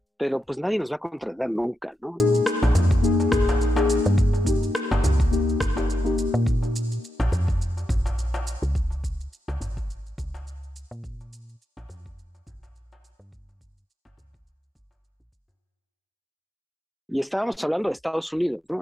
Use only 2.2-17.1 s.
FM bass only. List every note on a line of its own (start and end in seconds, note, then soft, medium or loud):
2.20 2.42 A#2 loud
2.63 2.72 A#1 medium
2.75 3.27 F2 medium
3.32 3.99 A#1 medium
4.06 4.71 G2 loud
4.91 5.01 G1 medium
5.04 5.56 C#2 medium
5.61 6.28 G1 medium
6.34 6.99 A#2 loud
7.20 7.29 A#1 medium
7.32 7.85 F2 medium
7.89 8.56 A#1 medium
8.62 9.27 C#2 loud
9.48 9.58 C#2 medium
9.61 10.13 G#1 medium
10.18 10.85 C#2 medium
10.91 11.56 A#2 loud
11.77 11.86 A#1 medium
11.89 12.42 F2 medium
12.47 13.14 A#1 medium
13.19 13.84 G2 loud
14.05 14.15 G1 medium
14.18 14.70 C#2 medium
14.75 15.19 G1 medium
15.20 15.29 A#1 medium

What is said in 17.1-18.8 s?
Y estábamos hablando de Estados Unidos, ¿no?